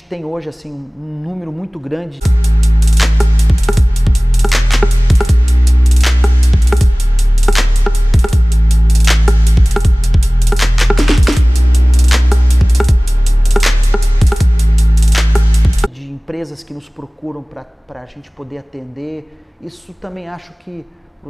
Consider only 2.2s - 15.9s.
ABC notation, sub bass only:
X:1
M:4/4
L:1/8
Q:"Swing 16ths" 1/4=158
K:Emix
V:1 name="Sub bass" clef=bass
A,,,6- A,,, E,,,- | E,,,8 | B,,,8 | D,,,8 |
A,,,6- A,,, E,,,- | E,,,8 | B,,,8 | D,,,8 |
A,,,6- A,,, E,,, |]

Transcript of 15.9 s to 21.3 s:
de empresas que nos procuram para a gente poder atender. Isso também acho que o